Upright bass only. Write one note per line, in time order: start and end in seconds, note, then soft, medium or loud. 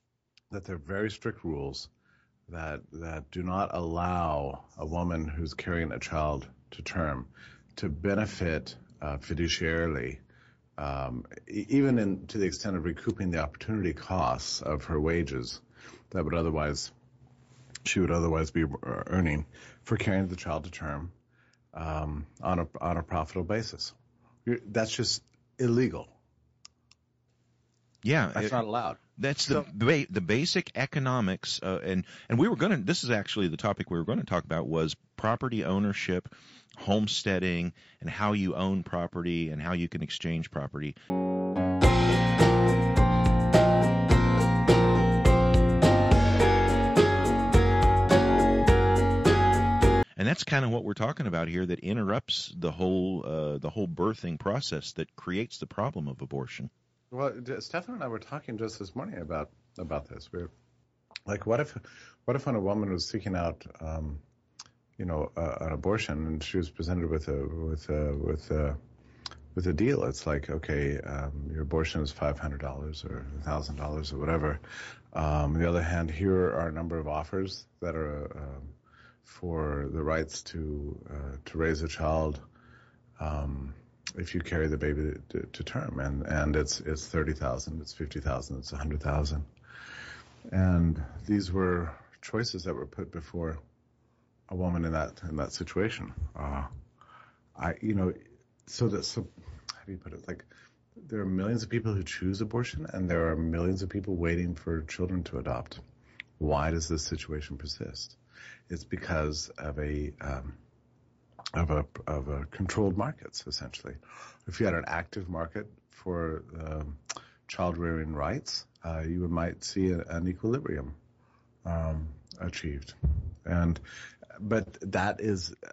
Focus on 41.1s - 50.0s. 41.84 42.32 A#1 loud
42.40 42.88 A#1 loud
42.97 43.46 A#1 loud
43.54 44.02 A#1 loud
44.11 44.60 A#1 loud
44.67 45.16 A#1 loud
45.26 45.74 A#1 loud
45.82 46.07 G1 loud
46.11 46.84 F#1 loud
46.97 47.45 F#1 loud
47.54 48.02 F#1 loud
48.11 48.60 F#1 loud
48.68 49.17 F#1 loud
49.25 49.74 F#1 medium
49.82 50.03 F#1 medium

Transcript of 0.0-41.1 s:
that there are very strict rules that that do not allow a woman who's carrying a child to term to benefit uh, fiduciarily, um, even in, to the extent of recouping the opportunity costs of her wages that would otherwise she would otherwise be uh, earning for carrying the child to term um, on a on a profitable basis. That's just illegal. yeah, That's it- not allowed. That's the the basic economics, uh, and and we were going to. This is actually the topic we were going to talk about was property ownership, homesteading, and how you own property and how you can exchange property.